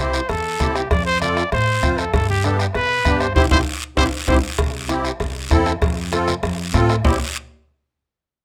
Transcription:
Already playing: upright bass C2
0.00 accordion C4 E4 G4, trumpet C5
0.13 bombo rim, short guiro
0.29 upright bass E2, trumpet A4, bombo rim, cowbell, low conga, long guiro
0.60 upright bass C2, accordion C4 E4 G4, bombo low, bombo rim, high conga, low timbale, short guiro
0.75 trumpet G4, bombo rim, short guiro
0.91 upright bass F2, trumpet D5, bombo low, bombo rim, cowbell, low conga, long guiro
1.06 trumpet C5
1.21 accordion C4 F4 A4, trumpet D5, bombo rim, high conga, short guiro
1.37 bombo rim, short guiro
1.52 upright bass A2, trumpet C5, bombo rim, cowbell, low conga, long guiro
1.82 upright bass F2, accordion C4 F4 C5, bombo low, bombo rim, high conga, short guiro
1.98 trumpet A4, bombo rim, short guiro
2.14 upright bass G2, trumpet A4, bombo low, bombo rim, cowbell, long guiro
2.29 trumpet G4, high conga
2.44 accordion B3 D4 G4, trumpet A4, bombo rim, high conga, short guiro
2.59 trumpet G4, bombo rim, short guiro
2.74 upright bass B2, trumpet B4, bombo rim, cowbell, low conga, long guiro
3.05 upright bass G2, accordion B3 D4 G4, bombo low, bombo rim, high conga, short guiro
3.20 trumpet C5, bombo rim, short guiro
3.35 upright bass C2, accordion C4 E4 G4, trumpet C5, bombo low, low conga, high timbale, long guiro
3.51 upright bass C2, accordion C4 E4 G4, trumpet C5, bombo low, low conga, high timbale, long guiro
3.97 upright bass C2, accordion C4 E4 G4, trumpet C5, bombo low, low conga, high timbale, long guiro
4.28 upright bass C2, accordion C4 E4 G4, trumpet C5, bombo low, low conga, high timbale, long guiro
4.58 upright bass C2, bombo low, bombo rim, cowbell, long guiro
4.89 accordion C4 E4 G4, bombo rim, cowbell, high conga, short guiro
5.04 bombo rim, short guiro
5.20 upright bass C2, bombo rim, cowbell, high conga, low conga, long guiro
5.51 upright bass E2, accordion C4 E4 A4, bombo low, bombo rim, cowbell, high conga, low conga, low timbale, short guiro
5.66 bombo rim, short guiro
5.82 upright bass F2, bombo low, bombo rim, cowbell, long guiro
6.12 accordion C4 F4 A4, bombo rim, cowbell, high conga, short guiro
6.28 bombo rim, high conga, short guiro
6.43 upright bass F2, bombo rim, cowbell, high conga, low conga, long guiro
6.74 upright bass A2, accordion C4 F4 A4, bombo low, bombo rim, cowbell, high conga, low timbale, short guiro
6.89 bombo rim, short guiro
7.04 upright bass C2, accordion C4 E4 G4, bombo low, low conga, low timbale, long guiro

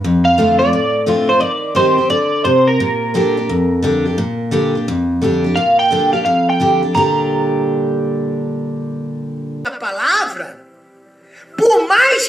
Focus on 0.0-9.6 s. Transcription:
0.04 steel-string acoustic guitar F2
0.25 clean electric guitar F5
0.38 steel-string acoustic guitar D3 A3 C4 F4
0.59 steel-string acoustic guitar C4 F4, clean electric guitar D5
0.73 steel-string acoustic guitar A2
1.06 steel-string acoustic guitar D3 A3 C4 F4
1.29 steel-string acoustic guitar C4 F4, clean electric guitar C5
1.40 steel-string acoustic guitar D#3, clean electric guitar D5
1.75 steel-string acoustic guitar D#3 G3 C4 G4, clean electric guitar C5
1.98 steel-string acoustic guitar C4 G4
2.10 steel-string acoustic guitar D3, clean electric guitar D5
2.44 steel-string acoustic guitar C3, clean electric guitar C5
2.68 clean electric guitar A#4
2.80 steel-string acoustic guitar A#2
3.14 steel-string acoustic guitar D3 G3 D4 G4
3.37 steel-string acoustic guitar D4 G4
3.49 steel-string acoustic guitar F2
3.82 steel-string acoustic guitar D3 G3 D4 G4
4.05 steel-string acoustic guitar D4 G4
4.18 steel-string acoustic guitar A#2
4.51 steel-string acoustic guitar D3 G3 D4 G4
4.75 steel-string acoustic guitar D4 G4
4.88 steel-string acoustic guitar F2
5.22 steel-string acoustic guitar D3 G3 D4 G4
5.44 steel-string acoustic guitar D4 G4
5.56 steel-string acoustic guitar A#2, clean electric guitar F5
5.79 clean electric guitar G5
5.90 steel-string acoustic guitar D3 G3 D4 G4
6.13 steel-string acoustic guitar D4 G4, clean electric guitar F5
6.25 steel-string acoustic guitar F2, clean electric guitar F5
6.49 clean electric guitar G5
6.60 steel-string acoustic guitar D3 G3 D4 G4
6.83 steel-string acoustic guitar D4 G4
6.94 steel-string acoustic guitar A#2 D3 G3 D4 G4, clean electric guitar A#5

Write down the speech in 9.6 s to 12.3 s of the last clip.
a palavra, por mais